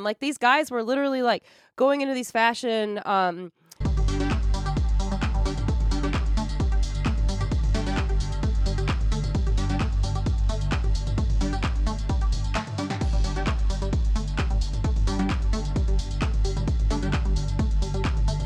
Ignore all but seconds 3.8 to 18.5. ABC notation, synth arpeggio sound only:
X:1
M:4/4
L:1/16
Q:1/4=131
K:Cdor
V:1 name="Synth arpeggio sound"
G, G z2 A, z G, G z2 G, G, A, G, G, z | A, z G, G z2 A, z G, G z2 A, z G, G | z2 A, z G, G z2 A, z G, G z2 A, z | G, G z2 A, z G, G z2 A, z G, G z2 |
A, z G, G z2 A, z G, G z2 A, z G, G | G, G, z2 A, z G, G, z2 A, z G, G, z2 | A, z G, G, z2 A, z G, G, z2 A, z G, G, | z2 A, z G, G, z2 A, z G, G, z2 A, z |]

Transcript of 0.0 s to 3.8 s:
Like these guys were literally like going into these fashion. Um,